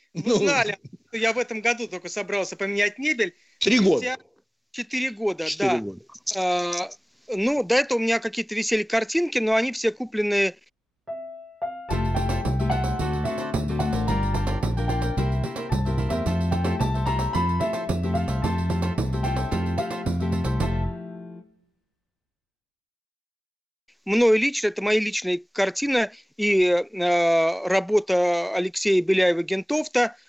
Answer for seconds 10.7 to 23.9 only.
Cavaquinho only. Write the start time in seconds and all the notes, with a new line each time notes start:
11.91 F4 A4 C5 E5
12.17 F4 A4 C5 E5
12.29 F4 A4 C5 E5
12.59 A4 C5 E5
12.71 F4 A4 C5 E5
12.84 A4 C5 E5
13.00 F#4 A4 C5 D5
13.26 F#4 A4 C5 D5
13.39 F#4 A4 C5 D5
13.69 A4 C5 D5
13.81 F#4 A4 C5 D5
13.93 A4 C5 D5
14.09 F4 A#4 D5 G5
14.35 F4 A#4 D5 G5
14.47 F4 A#4 D5 G5
14.77 A#4 D5 G5
14.89 F4 A#4 D5 G5
15.01 A#4 D5 G5
15.17 E4 A#4 C5 E5
15.44 E4 A#4 C5 E5
15.56 E4 A#4 C5 E5
15.85 A#4 C5 E5
15.98 E4 A#4 C5 E5
16.10 A#4 C5 E5
16.26 F4 A4 C5 E5
16.51 F4 A4 C5 E5
16.65 F4 A4 C5 E5
16.94 A4 C5 E5
17.06 F4 A4 C5 E5
17.19 A4 C5 E5
17.35 F4 A4 C5 E5
17.61 F4 A4 C5 E5
17.73 F4 A4 C5 E5
18.03 A4 C5 E5
18.16 F4 A4 C5 E5
18.28 A4 C5 E5
18.44 F4 A4 C5 E5
18.70 F4 A4 C5 E5
18.83 F4 A4 C5 E5
19.13 A4 C5 E5
19.24 F4 A4 C5 E5
19.36 A4 C5 E5
19.51 F4 A4 C5 E5
19.77 F4 A4 C5 E5
19.90 F4 A4 C5 E5
20.20 A4 C5 E5
20.32 F4 A4 C5 E5
20.44 A4 C5 E5
20.60 F4 A4 C5 E5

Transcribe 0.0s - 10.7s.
Вы ну, знали, что я в этом году только собрался поменять мебель. Три года. Четыре года, 4 да. Года. А, ну, до этого у меня какие-то висели картинки, но они все куплены